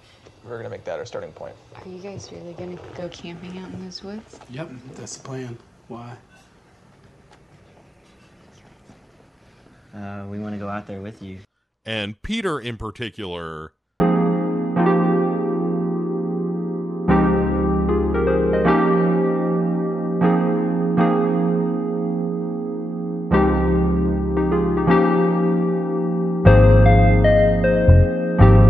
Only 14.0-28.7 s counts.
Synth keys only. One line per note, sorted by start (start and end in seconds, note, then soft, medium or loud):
14.00 14.57 F3 medium
14.00 14.58 A#3 medium
14.00 14.58 C4 medium
14.00 14.59 D#4 medium
14.00 14.59 G#4 medium
14.76 15.88 F3 medium
14.76 15.88 A#3 medium
14.76 15.89 C4 medium
14.76 15.89 D#4 medium
14.76 14.86 F4 medium
14.86 15.93 G4 medium
17.07 17.68 C#2 medium
17.07 17.69 F3 medium
17.07 17.69 G#3 medium
17.07 17.69 C4 medium
17.07 17.70 D#4 medium
17.07 17.70 G4 medium
17.89 18.13 F4 soft
17.89 18.12 G#4 medium
18.14 18.27 G4 medium
18.14 18.27 A#4 medium
18.27 18.51 G#4 medium
18.27 18.51 C5 medium
18.53 18.90 C5 soft
18.53 18.90 D#5 medium
18.65 19.92 F3 medium
18.65 19.93 A#3 medium
18.65 19.93 C#4 medium
18.65 19.94 D#4 medium
18.65 19.94 G4 loud
20.21 20.81 F3 medium
20.21 20.81 A#3 medium
20.21 20.82 C4 medium
20.21 20.82 D#4 medium
20.21 20.83 G#4 medium
20.97 22.10 F3 medium
20.97 22.11 A#3 medium
20.97 22.11 C4 medium
20.97 22.12 D#4 medium
20.97 22.12 G#4 medium
23.31 23.91 C#2 medium
23.31 23.92 F3 medium
23.31 23.92 G#3 medium
23.31 23.92 C4 medium
23.31 23.73 D#4 medium
23.31 23.73 G4 medium
24.37 24.50 D#4 medium
24.37 24.50 G4 medium
24.52 24.75 F4 medium
24.52 24.75 G#4 medium
24.77 24.89 D#4 medium
24.77 24.90 G4 medium
24.87 26.15 F3 medium
24.87 26.16 A#3 medium
24.87 26.16 C#4 medium
24.87 26.17 D#4 medium
24.87 26.17 G4 loud
26.45 27.57 F3 medium
26.45 27.57 A#3 medium
26.45 27.58 C4 medium
26.45 27.58 D#4 medium
26.45 27.58 G#4 medium
28.38 28.70 F3 medium
28.38 28.70 A#3 medium
28.38 28.70 C4 medium
28.38 28.70 D#4 medium
28.38 28.70 G4 medium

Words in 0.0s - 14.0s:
We're gonna make that our starting point. Are you guys really gonna go camping out in those woods? Yep, that's the plan. Why? Uh, we want to go out there with you. And Peter, in particular,